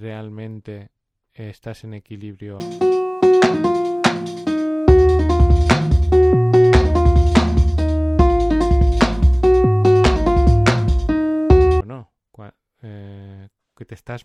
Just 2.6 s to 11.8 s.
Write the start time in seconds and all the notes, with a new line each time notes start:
Already playing: F4
2.60 closed hi-hat
2.71 closed hi-hat
2.81 F#4, closed hi-hat
2.92 closed hi-hat
3.23 F#4, closed hi-hat
3.33 closed hi-hat
3.43 snare, clap
3.54 D#4, closed hi-hat
3.64 F4, closed hi-hat
3.74 closed hi-hat
3.85 closed hi-hat
4.05 snare, clap
4.16 closed hi-hat
4.26 closed hi-hat
4.36 closed hi-hat
4.47 D#4, closed hi-hat
4.57 closed hi-hat
4.88 D#2 F#4, kick, closed hi-hat
4.98 closed hi-hat
5.09 closed hi-hat
5.19 D#4, closed hi-hat
5.29 F4, closed hi-hat
5.40 D#2, kick, closed hi-hat
5.50 D#2, kick, closed hi-hat
5.55 closed hi-hat
5.60 closed hi-hat
5.66 closed hi-hat
5.70 D#3, snare, clap
5.81 closed hi-hat
5.91 D#2, kick, closed hi-hat
6.02 closed hi-hat
6.12 F#4, closed hi-hat
6.23 closed hi-hat
6.33 A#2
6.53 F#4, closed hi-hat
6.64 closed hi-hat
6.74 D#2, kick, snare, clap
6.84 D#4, closed hi-hat
6.95 F4, closed hi-hat
7.05 D#2, kick, closed hi-hat
7.16 D#2, kick, closed hi-hat, open hi-hat
7.21 closed hi-hat
7.26 closed hi-hat
7.31 closed hi-hat
7.36 snare, clap
7.47 closed hi-hat
7.57 D#2, kick, closed hi-hat
7.67 closed hi-hat
7.78 D#4, closed hi-hat
7.88 closed hi-hat
8.19 G#1 F4, kick, closed hi-hat
8.29 closed hi-hat
8.40 closed hi-hat
8.50 D#4, closed hi-hat
8.60 F4, closed hi-hat
8.71 G#1, kick, closed hi-hat
8.81 G#1, kick, closed hi-hat
8.86 closed hi-hat
8.92 closed hi-hat
8.97 closed hi-hat
9.02 snare, clap
9.12 closed hi-hat
9.22 B1, kick, closed hi-hat
9.33 closed hi-hat
9.43 F#4, closed hi-hat
9.54 closed hi-hat
9.64 G#2
9.85 F#4, closed hi-hat
9.95 closed hi-hat
10.05 G#1, kick, snare, clap
10.16 D#4, closed hi-hat
10.26 F4, closed hi-hat
10.36 G#1, kick, closed hi-hat
10.47 G#2, kick, closed hi-hat
10.67 B2, snare, clap
10.78 G#2, closed hi-hat
10.88 G#1, kick, closed hi-hat
10.98 closed hi-hat
11.09 D#4
11.50 D#2 F#4, kick, closed hi-hat
11.60 closed hi-hat
11.71 closed hi-hat